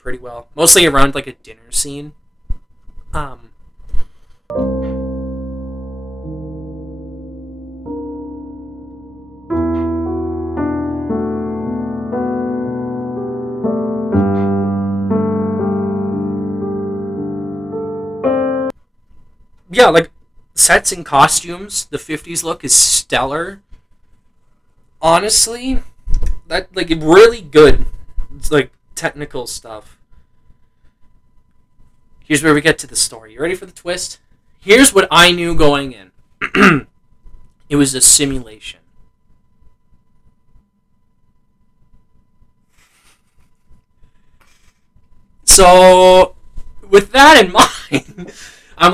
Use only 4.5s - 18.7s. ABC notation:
X:1
M:9/8
L:1/8
Q:3/8=38
K:Cm
V:1 name="Grand piano"
C,,3 E,3 [DB]3 | [K:Em] E,, F B,, F B,, F B,, G d | G,, G D, G D, G D, A d |]
V:2 name="Grand piano"
c6 z3 | [K:Em] E2 D A,2 B,3 A, | G,2 A, G,4- G, C |]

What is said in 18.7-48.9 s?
yeah, like sets and costumes, the 50s look is stellar. Honestly, that like really good like technical stuff. Here's where we get to the story. You ready for the twist? Here's what I knew going in. it was a simulation. So, with that in mind, I'm